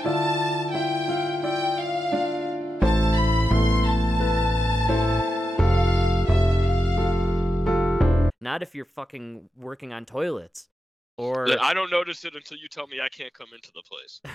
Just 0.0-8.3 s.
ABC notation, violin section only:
X:1
M:4/4
L:1/8
Q:1/4=87
K:Am
V:1 name="Violin section"
a2 g2 g f2 z | a b c' a4- a | f2 e f2 z3 |]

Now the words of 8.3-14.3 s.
Not if you're fucking working on toilets or I don't notice it until you tell me I can't come into the place.